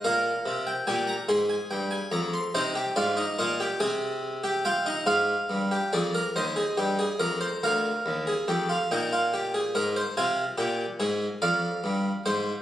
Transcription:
<<
  \new Staff \with { instrumentName = "Harpsichord" } { \time 6/8 \key f \minor \tempo 4. = 48 << { f''8. g''16 aes''16 bes''16 c'''16 aes''16 g''16 aes''16 bes''16 c'''16 | c''8 d''8 ees''8 aes''4 g''8 | f''4 d''8 ees''4. | f''4. g''4. |
aes''4. f''4. | } \\ { bes'4 g'8 aes'4. | ees'16 g'16 f'16 ees'16 f'16 g'16 aes'8. g'16 f'16 ees'16 | f'8. g'16 aes'16 bes'16 c''16 aes'16 g'16 aes'16 bes'16 c''16 | bes'8. aes'16 g'16 f'16 ees'16 f'16 g'16 aes'16 bes'16 c''16 |
f'8 g'8 aes'8 d''4 c''8 | } >> }
  \new Staff \with { instrumentName = "Harpsichord" } { \clef bass \time 6/8 \key f \minor bes,8 c8 bes,8 aes,8 g,8 f,8 | c8 aes,8 bes,8 c4. | aes,8 g,8 f,8 ees,8 g,8 f,8 | d,8 ees,8 f,8 bes,4 aes,8 |
c8 bes,8 aes,8 f,8 g,8 aes,8 | }
>>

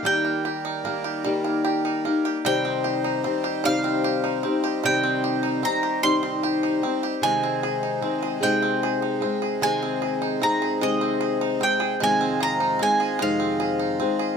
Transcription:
<<
  \new Staff \with { instrumentName = "Mandolin" } { \time 6/8 \key c \minor \tempo 4. = 50 g''2~ g''8 r8 | g''4. f''4. | g''4 bes''8 c'''4 r8 | aes''4. g''4. |
aes''4 bes''8 ees''4 g''8 | aes''8 bes''8 aes''8 f''4. | }
  \new Staff \with { instrumentName = "Accordion" } { \time 6/8 \key c \minor << { bes'2. | c''2.~ | c''2.~ | c''2.~ |
c''2. | ees''2. | } \\ { d''2. | ees'2.~ | ees'2. | <c ees'>2.~ |
<c ees'>2. | f'2. | } >> }
  \new Staff \with { instrumentName = "Accordion" } { \clef bass \time 6/8 \key c \minor g2. | g2.~ | g2. | aes2.~ |
aes2.~ | aes2. | }
  \new Staff \with { instrumentName = "Five-string banjo" } { \time 6/8 \key c \minor <g bes ees' g'>16 bes16 g'16 ees'16 bes16 g'16 g16 bes16 g'16 ees'16 bes16 g'16 | g16 c'16 g'16 ees'16 c'16 g'16 g16 c'16 g'16 ees'16 c'16 g'16 | g16 c'16 g'16 ees'16 c'16 g'16 g16 c'16 g'16 ees'16 c'16 g'16 | aes16 c'16 aes'16 ees'16 c'16 aes'16 aes16 c'16 aes'16 ees'16 c'16 aes'16 |
aes16 c'16 aes'16 ees'16 c'16 aes'16 aes16 c'16 aes'16 ees'16 c'16 aes'16 | aes16 c'16 aes'16 ees'16 c'16 aes'16 aes16 c'16 aes'16 ees'16 c'16 aes'16 | }
  \new Staff \with { instrumentName = "Steel-string acoustic guitar" } { \time 6/8 \key c \minor <ees bes ees' g'>4 <ees bes ees' g'>8 <ees bes ees' g'>4 <bes ees' g'>8 | <c ees c' ees' g'>4 <ees c' ees' g'>8 <c ees c' ees' g'>4 <c' ees' g'>8 | <c ees c' ees' g'>4 <ees c' ees' g'>8 <c ees c' ees' g'>4 <c' ees' g'>8 | <c ees aes c' aes'>4 <ees aes c' aes'>8 <c ees aes c' aes'>4 <aes c' aes'>8 |
<c ees aes c' aes'>4 <ees aes c' aes'>8 <c ees aes c' aes'>4 <aes c' aes'>8 | <f, c ees aes c' aes'>4 <ees aes c' aes'>8 <f, c ees aes c' aes'>4 <ees aes c' aes'>8 | }
>>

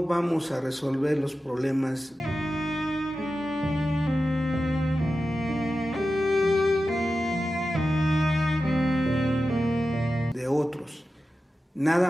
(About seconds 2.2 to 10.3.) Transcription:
<<
  \new Staff \with { instrumentName = "Cello" } { \time 3/4 \key ees \major \tempo 4 = 67 ees'4 d'4 c'4 | bes4 g'4 f'4 | ees'4 c'4 bes4 | }
  \new Staff \with { instrumentName = "Grand piano" } { \clef bass \time 3/4 \key ees \major aes,,8 ees'8 aes8 ees,8 c'8 ees,8 | bes,,8 d'8 aes8 f,8 bes8 f,8 | ees,8 ees'8 g8 bes,8 bes8 bes,8 | }
>>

